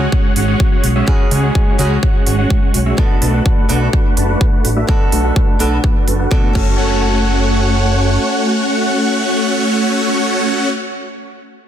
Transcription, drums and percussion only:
0.12 kick
0.36 open hi-hat
0.60 kick
0.84 open hi-hat
1.08 kick
1.31 open hi-hat
1.55 kick
1.79 open hi-hat
2.03 kick
2.27 open hi-hat
2.50 kick
2.74 open hi-hat
2.98 kick
3.22 open hi-hat
3.46 kick
3.69 open hi-hat
3.93 kick
4.17 open hi-hat
4.41 kick
4.65 open hi-hat
4.89 kick
5.12 open hi-hat
5.36 kick
5.60 open hi-hat
5.84 kick
6.08 open hi-hat
6.31 kick
6.55 kick, crash

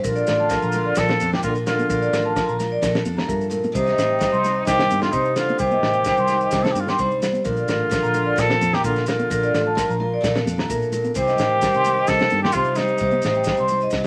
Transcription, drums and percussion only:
0.04 kick, maracas
0.16 maracas
0.27 snare, maracas
0.50 kick, snare, maracas
0.62 maracas
0.72 low conga, maracas
0.95 kick, snare, maracas
1.08 snare, high conga, maracas
1.20 high conga, maracas
1.33 snare, high conga, low conga
1.43 kick, maracas
1.55 maracas
1.67 snare, low conga, maracas
1.79 high conga, maracas
1.90 kick, maracas
2.02 maracas
2.13 snare, maracas
2.36 kick, snare, maracas
2.49 maracas
2.60 snare, low conga, maracas
2.83 kick, snare, maracas
2.95 snare, high conga, maracas
3.05 high conga, maracas
3.18 snare, high conga, low conga
3.29 kick, maracas
3.41 maracas
3.51 low conga, maracas
3.64 high conga, maracas
3.75 kick, maracas
3.87 snare, maracas
3.98 snare, maracas
4.21 kick, snare, maracas
4.34 maracas
4.44 snare, low conga, maracas
4.67 kick, snare, maracas
4.79 snare, high conga, maracas
4.90 high conga, maracas
5.02 snare, high conga, low conga
5.13 kick, maracas
5.25 maracas
5.36 snare, low conga, maracas
5.49 high conga, maracas
5.59 kick, maracas
5.71 high conga, maracas
5.83 snare
5.93 maracas
6.04 kick, snare, maracas
6.17 maracas
6.28 snare, low conga, maracas
6.41 maracas
6.51 kick, snare, maracas
6.64 snare, high conga, maracas
6.75 high conga, maracas
6.87 snare, high conga, low conga, maracas
6.98 kick, maracas
7.11 maracas
7.20 snare, low conga, maracas
7.33 high conga, maracas
7.45 kick, maracas
7.57 maracas
7.68 snare, maracas
7.91 kick, snare, maracas
8.04 maracas
8.14 low conga, maracas
8.38 kick, snare, maracas
8.49 snare, high conga, maracas
8.61 high conga, maracas
8.73 snare, high conga, low conga
8.84 kick, maracas
8.96 snare, maracas
9.06 snare, low conga, maracas
9.19 high conga, maracas
9.31 kick, maracas
9.43 maracas
9.54 snare, maracas
9.77 kick, snare, maracas
9.90 maracas
10.00 low conga
10.24 kick, snare, maracas
10.35 snare, high conga, maracas
10.47 high conga, maracas
10.58 snare, high conga, low conga
10.70 kick, maracas
10.82 maracas
10.92 low conga, maracas
11.04 high conga, maracas
11.15 kick, maracas
11.28 snare, maracas
11.38 snare, maracas
11.61 kick, snare, maracas
11.74 maracas
11.85 low conga, maracas
12.07 kick, snare, maracas
12.19 snare, high conga, maracas
12.30 high conga, maracas
12.45 snare, high conga, low conga
12.52 kick, maracas
12.64 maracas
12.75 snare, low conga, maracas
12.88 maracas
12.98 kick, maracas
13.11 high conga, maracas
13.22 snare, maracas
13.34 maracas
13.44 kick, snare, maracas
13.57 maracas
13.68 low conga, maracas
13.81 maracas
13.90 kick, snare, maracas

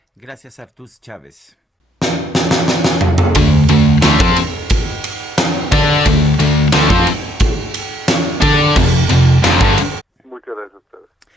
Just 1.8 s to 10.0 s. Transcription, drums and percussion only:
2.02 snare
2.35 snare
2.51 snare
2.68 snare
2.84 snare
3.01 mid tom
3.18 mid tom
3.35 kick, ride
3.69 ride
4.02 snare, ride
4.20 kick
4.37 ride
4.70 kick, ride
5.04 ride
5.38 snare, ride
5.72 kick, ride
6.06 kick, ride
6.40 ride
6.72 snare, ride
6.90 kick
7.07 ride
7.40 kick, ride
7.74 ride
8.08 snare, ride
8.42 kick, ride
8.76 kick, crash
9.09 ride
9.44 snare, ride
9.61 kick
9.78 ride

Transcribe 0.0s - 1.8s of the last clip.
Gracias, Artus Chávez.